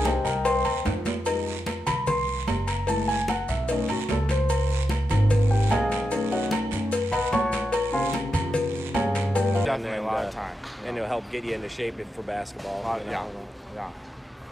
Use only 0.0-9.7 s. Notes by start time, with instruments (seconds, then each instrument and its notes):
Already playing: upright bass C2, grand piano D#3 A#3 D4
0.05 grand piano G4 C5 D#5 G5, cowbell, high conga, low timbale, low agogo, short guiro, maracas
0.24 upright bass C2, grand piano A#4 D#5 G5 A#5, high conga, short guiro, maracas
0.45 grand piano C5 D#5 G5 C6, cowbell, high conga, low agogo, long guiro, maracas
0.65 upright bass D#2, cowbell, high conga, low agogo, maracas
0.85 upright bass F2, cowbell, high conga, high timbale, short guiro, maracas
1.05 cowbell, high conga, low timbale, short guiro, maracas
1.25 grand piano G3 G#3 D#4, cowbell, high conga, low agogo, long guiro, maracas
1.46 high conga, maracas
1.66 cowbell, high conga, low timbale, low agogo, short guiro, maracas
1.86 upright bass C2, grand piano B5, cowbell, low conga, low agogo, short guiro, maracas
2.07 grand piano C6, cowbell, high conga, low conga, long guiro, maracas
2.27 high conga, maracas
2.47 upright bass F#1, cowbell, high conga, low timbale, low agogo, short guiro, maracas
2.67 grand piano A#5, cowbell, short guiro, maracas
2.87 grand piano G#3 A3 E4 A5, cowbell, high conga, low agogo, long guiro, maracas
3.08 grand piano G#5, high conga, low agogo, maracas
3.28 grand piano F#5, cowbell, high conga, low timbale, low agogo, short guiro, maracas
3.48 upright bass B1, grand piano E5, high conga, short guiro, maracas
3.68 grand piano D#3 A3 C#4 D#5, cowbell, high conga, low agogo, long guiro, maracas
3.88 upright bass B1, grand piano F#4, cowbell, high conga, low agogo, maracas
4.09 upright bass C#2, grand piano A4, cowbell, high conga, low timbale, short guiro, maracas
4.29 grand piano C5, cowbell, high conga, short guiro, maracas
4.49 cowbell, high conga, low agogo, long guiro, maracas
4.69 high conga, maracas
4.89 cowbell, high conga, low timbale, low agogo, short guiro, maracas
5.09 upright bass G#1, grand piano D#3 F3 A#3 C4, cowbell, low conga, low agogo, short guiro, maracas
5.30 cowbell, high conga, low conga, long guiro, maracas
5.50 grand piano G4 G5, high conga, maracas
5.70 upright bass B1, grand piano G#4 D#5 F5 G#5, cowbell, high conga, low timbale, low agogo, short guiro, maracas
5.90 cowbell, high conga, short guiro, maracas
6.10 grand piano D#3 A3 C#4, cowbell, high conga, low agogo, long guiro, maracas
6.31 grand piano F#4 C#5 D#5 F#5, high conga, low agogo, maracas
6.51 cowbell, high conga, low timbale, low agogo, short guiro, maracas
6.71 upright bass F#2, grand piano D#3 A3 C#4, high conga, short guiro, maracas
6.91 cowbell, high conga, low agogo, long guiro, maracas
7.12 upright bass B1, grand piano B4 D#5 F#5 B5, cowbell, high conga, low agogo, maracas
7.31 upright bass A#1, grand piano C#5 F#5 A5 C#6, cowbell, high conga, low timbale, short guiro, maracas
7.52 cowbell, high conga, short guiro, maracas
7.72 cowbell, high conga, low agogo, long guiro, maracas
7.92 grand piano C3 C#3 A#3 C5 F5 G#5 C6, high conga, maracas
8.13 cowbell, high conga, low timbale, low agogo, short guiro, maracas
8.33 upright bass F2, cowbell, low conga, low agogo, short guiro, maracas
8.54 cowbell, high conga, low conga, long guiro, maracas
8.74 high conga, maracas
8.94 upright bass G2, grand piano G#4 C#5 F5 G#5, cowbell, high conga, low timbale, low agogo, short guiro, maracas
9.15 cowbell, short guiro, maracas
9.34 grand piano F3 A3 B3 G4 B4 D5 G5, cowbell, high conga, low agogo, long guiro, maracas
9.55 grand piano F4 B4 D5 F5, high conga, low agogo, maracas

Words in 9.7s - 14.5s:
definitely a and, lot of uh, time, and it'll help get you into shape for basketball. Uh, you know? yeah, yeah,